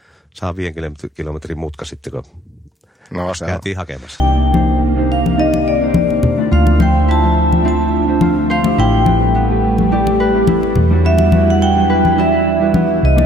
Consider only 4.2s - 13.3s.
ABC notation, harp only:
X:1
M:4/4
L:1/8
Q:"Swing 16ths" 1/4=106
K:Ephr
V:1 name="Harp"
z8 | F c E z C z F c | E z B, z G B E z | B, z ^F B E z B, z |]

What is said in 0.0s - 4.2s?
saa viiden kilometrin- mutka sitten, kun No se on käytiin hakemassa.